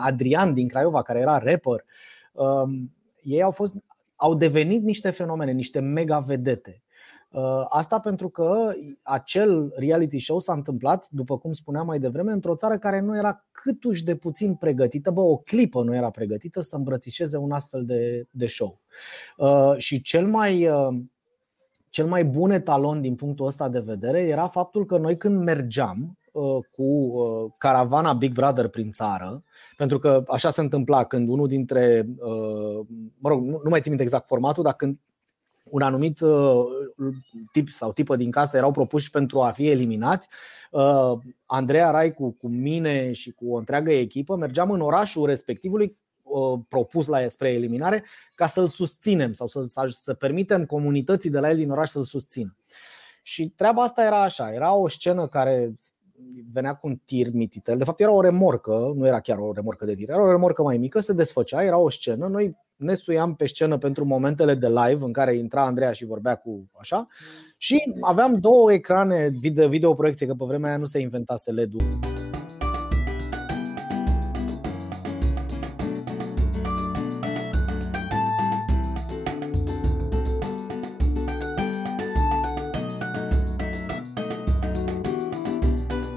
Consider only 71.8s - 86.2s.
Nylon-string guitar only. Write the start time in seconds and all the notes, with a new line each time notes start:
Already playing: B2 D4 G4 B4
72.03 D4 G4 B4
72.34 E3
72.61 D4 G4 B4
72.91 B2
73.07 D4 G4 B4
73.50 C#3 G3 B3 E4
73.90 G3 B3 E4
74.07 C#3
74.35 G3 B3 E4
74.65 F#2 E3 A#3 C#4
75.06 E3 A#3 C#4
75.22 C#3
75.51 E3 A#3 C#4
75.81 B2 F#3 A3 D4
76.09 F#3 A3 D4
76.39 F#2
76.54 F#3 A3 D4
76.96 B2 F#3 A3 D4
77.24 F#3 A3 D4
77.54 F#2
77.69 F#3 A3 D4
78.11 A2 G3 C4 E4
78.39 G3 C4 E4
78.69 E3 G3 C4 E4
79.10 C4 F#4 A4
79.27 D3
79.68 C4 F#4 A4
79.85 A2
80.12 C4 F#4 A4
80.42 G3 B3 F#4 A4
80.70 B3 F#4 A4
81.00 D3
81.15 B3 F#4 A4
81.58 G3 B3 A4
81.99 B3 F#4 A4
82.16 D3
82.31 B3 F#4 A4
82.73 B2 F#3 A3 D#4
83.15 F#3 A3 D#4
83.32 F#2
83.59 F#3 A3 D#4
83.89 B2
84.17 F#3 A3 D#4
84.47 F#2
84.62 F#3 A3 D#4
85.04 E3 B3 D4 G4
85.46 B3 D4 G4
85.62 B2 B3 D4 G4
85.90 B3 D4 G4